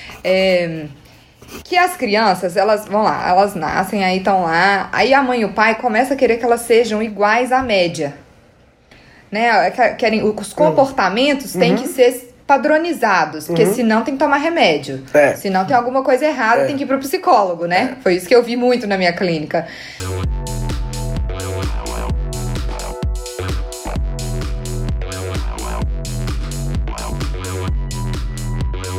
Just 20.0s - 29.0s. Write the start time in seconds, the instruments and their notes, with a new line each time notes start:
Already playing: wobble bass F#2, ambient pad F#4 B4 E5 A5
20.00 open hi-hat
20.23 wobble bass F#1, kick
20.47 wobble bass E1, open hi-hat
20.70 kick, snare
20.83 wobble bass E1
20.93 open hi-hat
21.17 kick
21.29 wobble bass F#2
21.40 open hi-hat
21.63 wobble bass A1, kick, snare
21.86 open hi-hat
22.10 wobble bass F#1, kick
22.33 wobble bass E1, open hi-hat
22.56 kick, snare
22.69 wobble bass F#1, snare
22.79 open hi-hat
23.03 kick
23.15 open hi-hat
23.26 open hi-hat
23.39 wobble bass F#2
23.49 kick, snare
23.72 open hi-hat
23.85 wobble bass F#1
23.96 wobble bass F#1, kick
24.19 wobble bass E1, open hi-hat
24.42 kick, snare
24.55 wobble bass E1
24.65 open hi-hat
24.89 kick
25.01 wobble bass F#2
25.12 open hi-hat
25.35 wobble bass A1, kick, snare
25.58 open hi-hat
25.82 wobble bass F#1, kick
26.05 wobble bass E1, ambient pad B5, open hi-hat
26.28 kick, snare
26.41 wobble bass F#1, snare
26.51 open hi-hat
26.75 kick
26.87 wobble bass A1
26.98 open hi-hat
27.11 wobble bass F#1
27.21 kick, snare
27.34 wobble bass F#2
27.44 open hi-hat
27.68 wobble bass F#1, kick
27.91 wobble bass E1, open hi-hat
28.14 kick, snare
28.27 wobble bass E1
28.37 open hi-hat
28.61 kick
28.73 wobble bass F#2
28.84 open hi-hat